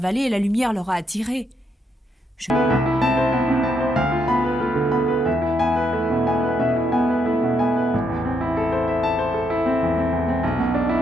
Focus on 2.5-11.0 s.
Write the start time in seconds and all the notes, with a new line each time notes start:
Already playing: D2 C3 D3 A3 B3 E4 B4 E5 G#5
2.55 B4
2.70 C2 E5
2.86 E4
3.02 C4 A5
3.17 C5
3.32 B3 E4
3.48 C3
3.63 C4 A5
3.80 C5
3.96 D2 F5
4.12 F4
4.28 B3 B5
4.44 B4
4.60 A3 F4
4.75 D3
4.91 B3 B5
5.08 B4
5.25 E2 E5
5.42 E4
5.59 B3 G#5
5.76 B4
5.93 A3 E4
6.10 B2
6.27 B3 G#5
6.43 B4
6.59 B2 E5
6.76 E4
6.92 B3 G#5
7.09 B4
7.26 A3 E4
7.42 B2
7.59 B3 G#5
7.76 B4
7.94 A1
8.09 E2
8.25 C4
8.41 E4
8.57 A4
8.72 C5
8.88 E5
9.03 A5
9.19 C5
9.34 A4
9.50 E4
9.66 C4
9.82 E2
9.98 C4
10.13 E2
10.28 C4
10.43 B1
10.59 B2
10.74 D4
10.89 E4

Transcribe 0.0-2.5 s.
vallée et la lumière l'aura attiré. Je